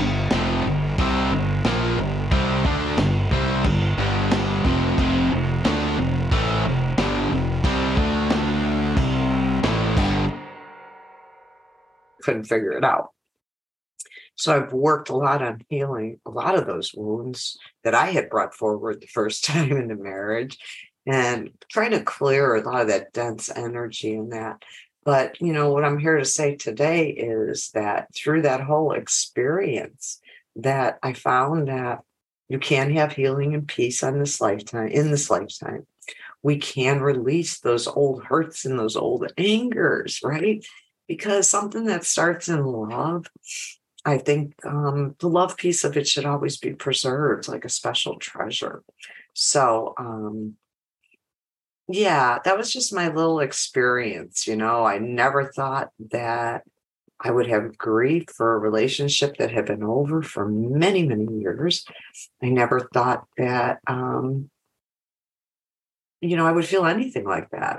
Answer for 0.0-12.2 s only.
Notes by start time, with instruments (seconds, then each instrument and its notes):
Already playing: fingered electric bass G1
0.00 overdriven electric guitar G2 D3
0.30 fingered electric bass F1, overdriven electric guitar F2 C3 F3, snare, crash
0.66 fingered electric bass G1, overdriven electric guitar G2 D3
0.98 fingered electric bass C2, overdriven electric guitar C3 G3 C4, kick, crash
1.30 fingered electric bass G1, overdriven electric guitar G2 D3
1.64 fingered electric bass A#1, overdriven electric guitar A#2 F3 A#3, snare, crash
1.97 fingered electric bass G1, overdriven electric guitar G2 D3
2.31 fingered electric bass C2, overdriven electric guitar C3 G3 C4, kick, crash
2.65 fingered electric bass D2, overdriven electric guitar D3 A3 D4, kick
2.97 fingered electric bass G1, overdriven electric guitar G2 D3, snare, crash
3.31 fingered electric bass C2, overdriven electric guitar C3 G3 C4, kick
3.64 fingered electric bass G1, overdriven electric guitar G2 D3, kick, crash
3.97 fingered electric bass G1, overdriven electric guitar G2 D3 G3
4.31 snare, crash
4.65 fingered electric bass F1, overdriven electric guitar F2 C3 F3, kick
4.98 fingered electric bass F1, overdriven electric guitar F2 C3 F3, kick, crash
5.33 fingered electric bass F1, overdriven electric guitar F2 C3
5.65 fingered electric bass D2, overdriven electric guitar D3 A3 D4, snare, crash
5.98 fingered electric bass F1, overdriven electric guitar F2 C3
6.31 fingered electric bass A1, overdriven electric guitar A2 E3 A3, kick, crash
6.66 fingered electric bass F1, overdriven electric guitar F2 C3
6.98 fingered electric bass G1, overdriven electric guitar G2 D3 G3, snare, crash
7.32 fingered electric bass F1, overdriven electric guitar F2 C3
7.64 fingered electric bass C2, overdriven electric guitar C3 G3 C4, kick, crash
7.97 fingered electric bass D2, overdriven electric guitar D3 A3 D4, kick
8.30 snare, crash
8.97 fingered electric bass C2, overdriven electric guitar C3 G3 C4, kick, crash
9.63 fingered electric bass A1, overdriven electric guitar A2 E3 A3, snare, crash
9.97 fingered electric bass G1, overdriven electric guitar G2 D3 G3, kick, crash